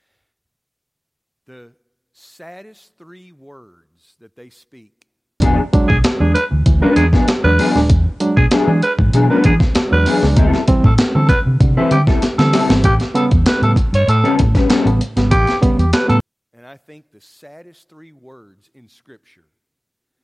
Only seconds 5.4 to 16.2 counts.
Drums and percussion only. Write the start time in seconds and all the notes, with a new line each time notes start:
5.42 kick, closed hi-hat
5.73 kick, closed hi-hat
5.90 kick
6.04 snare, closed hi-hat
6.35 closed hi-hat
6.66 kick, closed hi-hat
6.96 closed hi-hat
7.13 kick, snare
7.28 snare, closed hi-hat
7.59 open hi-hat
7.76 snare
7.90 kick, closed hi-hat
8.20 closed hi-hat
8.37 kick
8.51 snare, closed hi-hat
8.82 closed hi-hat
8.99 kick
9.13 closed hi-hat
9.44 kick, closed hi-hat
9.60 kick, snare
9.75 snare, closed hi-hat
10.06 open hi-hat
10.23 snare
10.37 kick, closed hi-hat
10.53 snare
10.68 kick, closed hi-hat
10.84 kick
10.98 snare, closed hi-hat
11.29 kick, closed hi-hat
11.60 kick, closed hi-hat
11.91 closed hi-hat
12.07 kick, snare
12.22 snare, closed hi-hat
12.39 snare
12.53 snare, open hi-hat
12.70 snare
12.84 kick, closed hi-hat
13.00 snare, closed hi-hat
13.15 closed hi-hat
13.31 kick, closed hi-hat
13.46 snare, closed hi-hat
13.63 closed hi-hat
13.76 kick, closed hi-hat
13.94 closed hi-hat
14.08 closed hi-hat
14.25 closed hi-hat
14.39 kick, closed hi-hat
14.55 kick, snare, closed hi-hat
14.70 snare, closed hi-hat
14.87 closed hi-hat
15.01 closed hi-hat
15.17 snare, closed hi-hat
15.31 kick, closed hi-hat
15.47 snare, closed hi-hat
15.63 kick, closed hi-hat
15.79 closed hi-hat
15.93 snare, closed hi-hat
16.10 closed hi-hat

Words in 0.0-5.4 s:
The saddest three words that they speak